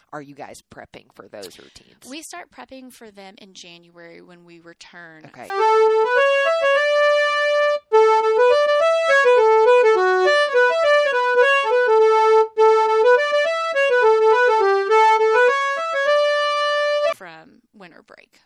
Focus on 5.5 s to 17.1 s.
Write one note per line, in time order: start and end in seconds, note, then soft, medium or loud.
5.59 5.87 A4 loud
5.88 6.03 A4 medium
6.04 6.18 B4 medium
6.16 6.47 C#5 medium
6.46 6.63 E5 medium
6.62 6.76 C#5 medium
6.75 7.75 D5 medium
7.93 8.20 A4 loud
8.22 8.37 A4 medium
8.38 8.51 B4 medium
8.51 8.66 D5 loud
8.67 8.80 D5 medium
8.81 9.10 E5 medium
9.09 9.24 C#5 loud
9.25 9.38 B4 loud
9.37 9.64 A4 medium
9.66 9.81 B4 loud
9.84 9.95 A4 loud
9.96 10.26 F#4 medium
10.26 10.48 D5 loud
10.48 10.53 C#5 medium
10.54 10.70 B4 loud
10.70 10.83 E5 medium
10.84 11.06 D5 loud
11.06 11.11 C#5 medium
11.13 11.34 B4 medium
11.36 11.41 B4 medium
11.42 11.64 C#5 loud
11.64 11.70 A4 medium
11.71 11.87 B4 medium
11.87 11.98 A4 medium
11.99 12.41 A4 loud
12.58 12.86 A4 loud
12.87 13.02 A4 medium
13.04 13.15 B4 medium
13.17 13.31 D5 loud
13.33 13.45 D5 loud
13.45 13.72 E5 medium
13.75 13.89 C#5 loud
13.90 14.03 B4 medium
14.02 14.19 A4 medium
14.20 14.32 A4 medium
14.31 14.48 B4 medium
14.48 14.61 A4 medium
14.60 14.87 G4 medium
14.90 15.16 A4 loud
15.19 15.35 A4 medium
15.34 15.48 B4 medium
15.48 15.78 C#5 loud
15.77 15.94 E5 medium
15.94 16.07 C#5 medium
16.06 17.05 D5 medium
17.05 17.13 D5 loud
17.05 17.09 E5 medium